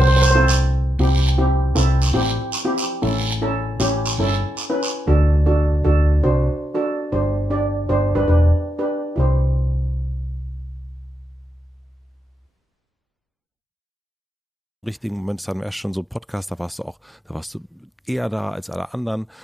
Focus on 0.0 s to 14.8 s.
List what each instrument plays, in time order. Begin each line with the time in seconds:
Already playing: fingered electric bass C2
0.08 steel pan C5
0.16 steel pan C5
0.22 steel pan C5, short guiro
0.31 steel pan C5
0.35 steel pan C4 E4 A4
0.48 short guiro
0.99 fingered electric bass C2, steel pan C4 E4 G4, long guiro
1.38 steel pan C4 E4 G4
1.75 fingered electric bass C2, steel pan C4 E4 A4, short guiro
2.02 short guiro, long guiro
2.14 fingered electric bass A1, steel pan C4 E4 G4
2.52 short guiro
2.65 steel pan C4 E4 G4
2.78 short guiro
3.02 fingered electric bass A1, steel pan C#4 E4 A4, long guiro
3.42 steel pan C#4 E4 A4
3.80 fingered electric bass A1, steel pan C#4 E4 G4, short guiro
4.06 short guiro, long guiro
4.18 fingered electric bass G1, steel pan C#4 E4 A4
4.57 short guiro
4.70 steel pan C#4 E4 B4
4.83 short guiro
5.07 fingered electric bass D2, steel pan D4 F#4 A4
5.46 steel pan D4 F#4 A4
5.84 fingered electric bass D2, steel pan D4 F#4 A4
6.23 fingered electric bass C2, steel pan D4 F#4 C5
6.75 steel pan D4 F#4 A4
7.12 fingered electric bass G1, steel pan D4 G4 C5
7.50 steel pan D4 G4 D5
7.89 fingered electric bass G1, steel pan D4 G4 C5
8.15 fingered electric bass G1, steel pan D4 G4 B4
8.28 fingered electric bass E1, steel pan D4 G4 B4
8.79 steel pan D4 G4 B4
9.16 fingered electric bass C2, steel pan E4 G4 C5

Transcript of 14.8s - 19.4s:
richtigen Moment, das hatten wir erst schon so einen Podcast, da warst du auch, da warst du eher da als alle anderen.